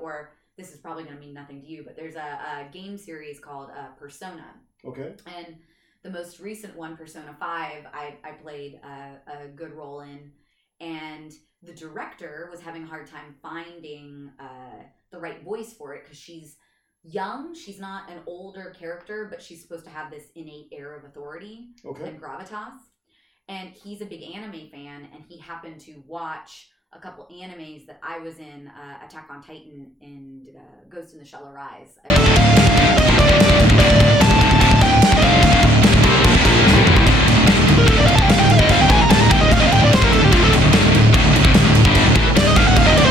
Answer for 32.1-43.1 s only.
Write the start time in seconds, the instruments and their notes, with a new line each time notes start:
32.16 picked electric bass D1, distorted electric guitar D2 A2, lead electric guitar A4, kick, crash
32.26 picked electric bass D1, distorted electric guitar D2 A2, kick
32.36 picked electric bass D1, distorted electric guitar D2 A2, lead electric guitar F5, kick, crash
32.56 picked electric bass D1, distorted electric guitar D2 A2, snare, crash
32.67 picked electric bass D1, distorted electric guitar D2 A2, kick
32.77 picked electric bass G1, distorted electric guitar G2 D3, kick, crash
32.88 muted picked electric bass stroke, muted distorted electric guitar stroke
32.98 picked electric bass D1, distorted electric guitar D2 A2, lead electric guitar D#5, kick, crash
33.08 picked electric bass A#1, distorted electric guitar A#2 F3, kick
33.18 picked electric bass D1, distorted electric guitar D2 A2, lead electric guitar D5, kick, crash
33.28 picked electric bass D1, distorted electric guitar D2 A2, kick
33.37 picked electric bass D1, distorted electric guitar D2 A2, snare, crash
33.48 picked electric bass F1, distorted electric guitar F2 C3, kick
33.58 picked electric bass D1, distorted electric guitar D2 A2, kick, crash
33.69 picked electric bass D1, distorted electric guitar D2 A2, kick
33.79 picked electric bass D1, distorted electric guitar D2 A2, lead electric guitar D5, kick, crash
33.89 picked electric bass D1, distorted electric guitar D2 A2, kick
34.00 picked electric bass D1, distorted electric guitar D2 A2, kick, crash
34.10 muted picked electric bass stroke, muted distorted electric guitar stroke
34.19 picked electric bass D1, distorted electric guitar D2 A2, lead electric guitar A5, snare, crash
34.30 picked electric bass D1, distorted electric guitar D2 A2, kick
34.41 picked electric bass F1, distorted electric guitar F2 C3, kick, crash
34.51 picked electric bass D1, distorted electric guitar D2 A2, kick
34.60 picked electric bass D1, distorted electric guitar D2 A2, lead electric guitar A5, kick, crash
34.71 picked electric bass D1, distorted electric guitar D2 A2, kick
34.81 picked electric bass D1, distorted electric guitar D2 A2, lead electric guitar G5, kick, crash
35.02 snare, crash
35.12 picked electric bass D1, distorted electric guitar D2 A2, kick
35.17 lead electric guitar D#5
35.22 picked electric bass F1, distorted electric guitar F2 C3 F3, lead electric guitar F5, kick, crash
35.42 picked electric bass D1, distorted electric guitar D2 A2, kick, crash
35.51 picked electric bass D1, distorted electric guitar D2 A2, kick
35.62 picked electric bass D1, distorted electric guitar D2 A2, kick, crash
35.83 picked electric bass D1, distorted electric guitar D2 A2, snare, crash
35.93 picked electric bass D1, distorted electric guitar D2 A2, kick
36.03 picked electric bass C2, distorted electric guitar C3 G3 C4, kick, crash
36.23 picked electric bass A#1, distorted electric guitar A#2 F3, kick, crash
36.34 picked electric bass D1, distorted electric guitar D2 A2, kick
36.44 picked electric bass A#1, distorted electric guitar A#2 F3 A#3, kick, crash
36.63 picked electric bass D1, distorted electric guitar D2 A2, snare
36.73 picked electric bass C2, distorted electric guitar C3 G3, mid tom
36.84 picked electric bass A1, distorted electric guitar A2 E3, mid tom
36.94 picked electric bass C2, distorted electric guitar C3 G3, kick
37.05 picked electric bass D1, distorted electric guitar D2 A2 D3, kick, crash
37.25 picked electric bass D1, distorted electric guitar D2 A2, crash
37.36 picked electric bass D1, distorted electric guitar D2 A2
37.46 picked electric bass G1, distorted electric guitar G2 D3, snare, crash
37.56 picked electric bass D1, distorted electric guitar D2 A2
37.67 picked electric bass D1, distorted electric guitar D2 A2, crash
37.78 lead electric guitar A#4
37.86 picked electric bass D1, distorted electric guitar D2 A2, lead electric guitar A4, kick, crash
37.98 picked electric bass D1, distorted electric guitar D2 A2, lead electric guitar D5
38.07 picked electric bass D1, distorted electric guitar D2 A2, lead electric guitar F5, crash
38.15 picked electric bass F1, distorted electric guitar F2 C3, lead electric guitar A5, kick
38.22 lead electric guitar G5
38.28 picked electric bass D1, distorted electric guitar D2 A2, lead electric guitar F5, snare, crash
38.38 picked electric bass D1, distorted electric guitar D2 A2, lead electric guitar G5
38.50 lead electric guitar F5, crash
38.59 picked electric bass G1, distorted electric guitar G2 D3 G3, lead electric guitar D#5, kick
38.69 lead electric guitar F5, kick, crash
38.79 picked electric bass D1, distorted electric guitar D2 A2, lead electric guitar G5
38.89 picked electric bass A1, distorted electric guitar A2 E3, lead electric guitar G#5, kick, crash
39.00 lead electric guitar A#5, muted distorted electric guitar stroke, muted picked electric bass stroke
39.10 picked electric bass D1, distorted electric guitar D2 A2, lead electric guitar A5, snare, crash
39.21 lead electric guitar A#5
39.29 picked electric bass G1, distorted electric guitar G2 D3, lead electric guitar G5, kick, crash
39.39 picked electric bass D1, distorted electric guitar D2 A2, lead electric guitar D#5
39.49 picked electric bass D1, distorted electric guitar D2 A2, lead electric guitar F5, kick, crash
39.60 picked electric bass F1, distorted electric guitar F2 C3, lead electric guitar D#5
39.67 distorted electric guitar A2, lead electric guitar F5
39.71 picked electric bass D1, distorted electric guitar D2, lead electric guitar G5, crash
39.80 picked electric bass D1, distorted electric guitar D2 A2, lead electric guitar D5
39.91 picked electric bass D1, distorted electric guitar D2 A2, lead electric guitar C5, snare, crash
40.01 picked electric bass G1, distorted electric guitar G2 D3, lead electric guitar A#4, kick
40.12 picked electric bass D1, distorted electric guitar D2 A2, lead electric guitar A4, crash
40.21 picked electric bass D1, distorted electric guitar D2 A2, lead electric guitar G4
40.31 picked electric bass D1, distorted electric guitar D2 A2 D3, lead electric guitar F4, kick, crash
40.44 lead electric guitar A4
40.53 picked electric bass D1, distorted electric guitar D2 A2, crash
40.62 picked electric bass D1, distorted electric guitar D2 A2
40.73 picked electric bass G1, distorted electric guitar G2 D3, snare, crash
40.83 picked electric bass D1, distorted electric guitar D2 A2
40.92 picked electric bass D1, distorted electric guitar D2 A2, crash
41.13 picked electric bass D1, distorted electric guitar D2 A2, kick, crash
41.23 picked electric bass D1, distorted electric guitar D2 A2
41.33 picked electric bass D1, distorted electric guitar D2 A2, crash
41.43 picked electric bass F1, distorted electric guitar F2 C3, kick
41.53 picked electric bass D1, distorted electric guitar D2 A2, snare, crash
41.64 picked electric bass D1, distorted electric guitar D2 A2
41.75 crash
41.85 picked electric bass G1, distorted electric guitar G2 D3 G3, kick
41.95 kick, crash
42.05 picked electric bass D1, distorted electric guitar D2 A2
42.15 picked electric bass A1, distorted electric guitar A2 E3, kick, crash
42.25 muted distorted electric guitar stroke, muted picked electric bass stroke
42.35 picked electric bass D1, distorted electric guitar D2 A2, lead electric guitar D5, snare, crash
42.47 lead electric guitar D#5
42.56 picked electric bass G1, distorted electric guitar G2 D3, lead electric guitar F5, kick, crash
42.66 picked electric bass D1, distorted electric guitar D2 A2, lead electric guitar F#5
42.76 picked electric bass D1, distorted electric guitar D2 A2, lead electric guitar F5, kick, crash
42.85 picked electric bass F1, distorted electric guitar F2 C3, lead electric guitar D#5
42.94 picked electric bass D1, distorted electric guitar D2 A2, lead electric guitar D5, crash
43.04 picked electric bass D1, distorted electric guitar D2 A2, lead electric guitar C5